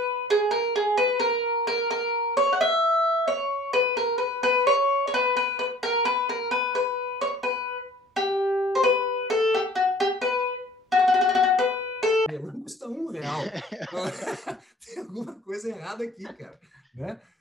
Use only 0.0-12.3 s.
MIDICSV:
0, 0, Header, 1, 2, 480
1, 0, Start_track
1, 0, Tempo, 462963
1, 992, Time_signature, 3, 2, 24, 8
1, 9635, Tempo, 454545
1, 12770, End_track
2, 0, Start_track
2, 0, Title_t, "Mandolin"
2, 0, Program_c, 0, 25
2, 0, Note_on_c, 0, 71, 78
2, 260, Note_off_c, 0, 71, 0
2, 314, Note_on_c, 0, 68, 86
2, 513, Note_off_c, 0, 68, 0
2, 529, Note_on_c, 0, 70, 82
2, 752, Note_off_c, 0, 70, 0
2, 784, Note_on_c, 0, 68, 71
2, 988, Note_off_c, 0, 68, 0
2, 1011, Note_on_c, 0, 71, 93
2, 1233, Note_off_c, 0, 71, 0
2, 1239, Note_on_c, 0, 70, 76
2, 1721, Note_off_c, 0, 70, 0
2, 1733, Note_on_c, 0, 70, 86
2, 1945, Note_off_c, 0, 70, 0
2, 1975, Note_on_c, 0, 70, 77
2, 2418, Note_off_c, 0, 70, 0
2, 2456, Note_on_c, 0, 73, 88
2, 2612, Note_off_c, 0, 73, 0
2, 2619, Note_on_c, 0, 78, 65
2, 2695, Note_off_c, 0, 78, 0
2, 2703, Note_on_c, 0, 76, 83
2, 3370, Note_off_c, 0, 76, 0
2, 3396, Note_on_c, 0, 73, 76
2, 3844, Note_off_c, 0, 73, 0
2, 3870, Note_on_c, 0, 71, 95
2, 4106, Note_off_c, 0, 71, 0
2, 4114, Note_on_c, 0, 70, 72
2, 4329, Note_off_c, 0, 70, 0
2, 4333, Note_on_c, 0, 71, 64
2, 4576, Note_off_c, 0, 71, 0
2, 4595, Note_on_c, 0, 71, 93
2, 4836, Note_off_c, 0, 71, 0
2, 4840, Note_on_c, 0, 73, 93
2, 5249, Note_off_c, 0, 73, 0
2, 5262, Note_on_c, 0, 73, 68
2, 5315, Note_off_c, 0, 73, 0
2, 5328, Note_on_c, 0, 71, 92
2, 5550, Note_off_c, 0, 71, 0
2, 5563, Note_on_c, 0, 71, 83
2, 5775, Note_off_c, 0, 71, 0
2, 5796, Note_on_c, 0, 71, 73
2, 5862, Note_off_c, 0, 71, 0
2, 6044, Note_on_c, 0, 70, 91
2, 6254, Note_off_c, 0, 70, 0
2, 6275, Note_on_c, 0, 71, 92
2, 6521, Note_off_c, 0, 71, 0
2, 6525, Note_on_c, 0, 70, 78
2, 6734, Note_off_c, 0, 70, 0
2, 6752, Note_on_c, 0, 71, 83
2, 6987, Note_off_c, 0, 71, 0
2, 6999, Note_on_c, 0, 71, 76
2, 7475, Note_off_c, 0, 71, 0
2, 7479, Note_on_c, 0, 73, 81
2, 7542, Note_off_c, 0, 73, 0
2, 7705, Note_on_c, 0, 71, 69
2, 8049, Note_off_c, 0, 71, 0
2, 8464, Note_on_c, 0, 67, 81
2, 9075, Note_on_c, 0, 72, 74
2, 9113, Note_off_c, 0, 67, 0
2, 9150, Note_off_c, 0, 72, 0
2, 9160, Note_on_c, 0, 71, 90
2, 9604, Note_off_c, 0, 71, 0
2, 9643, Note_on_c, 0, 69, 92
2, 9899, Note_off_c, 0, 69, 0
2, 9901, Note_on_c, 0, 67, 77
2, 9962, Note_off_c, 0, 67, 0
2, 10122, Note_on_c, 0, 66, 72
2, 10189, Note_off_c, 0, 66, 0
2, 10384, Note_on_c, 0, 67, 92
2, 10444, Note_off_c, 0, 67, 0
2, 10609, Note_on_c, 0, 71, 84
2, 10943, Note_off_c, 0, 71, 0
2, 11353, Note_on_c, 0, 66, 74
2, 11410, Note_off_c, 0, 66, 0
2, 11429, Note_on_c, 0, 66, 55
2, 11486, Note_off_c, 0, 66, 0
2, 11519, Note_on_c, 0, 66, 69
2, 11569, Note_off_c, 0, 66, 0
2, 11586, Note_on_c, 0, 66, 68
2, 11646, Note_off_c, 0, 66, 0
2, 11661, Note_on_c, 0, 66, 70
2, 11723, Note_off_c, 0, 66, 0
2, 11743, Note_on_c, 0, 66, 64
2, 11794, Note_off_c, 0, 66, 0
2, 11806, Note_on_c, 0, 66, 81
2, 11872, Note_off_c, 0, 66, 0
2, 11896, Note_on_c, 0, 66, 64
2, 11955, Note_off_c, 0, 66, 0
2, 12057, Note_on_c, 0, 71, 97
2, 12493, Note_off_c, 0, 71, 0
2, 12523, Note_on_c, 0, 69, 106
2, 12751, Note_off_c, 0, 69, 0
2, 12770, End_track
0, 0, End_of_file